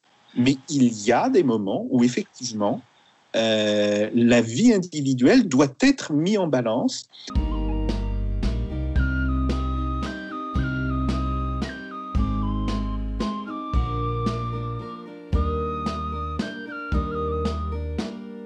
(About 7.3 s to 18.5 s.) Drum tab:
RD |x-x-x-|x-x-x-|x-x-x-|x-x-x-|
HH |------|------|------|------|
SD |--o-o-|--o-o-|--o-o-|--o-o-|
BD |o-----|o-----|o-----|o-----|

RD |x-x---|------|------|
HH |------|x-x-x-|x-x-x-|
SD |--o---|--o-o-|--o-o-|
BD |o-----|o-----|o-----|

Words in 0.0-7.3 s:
mais il y a des moments où effectivement, euh, la vie individuelle doit être mise en balance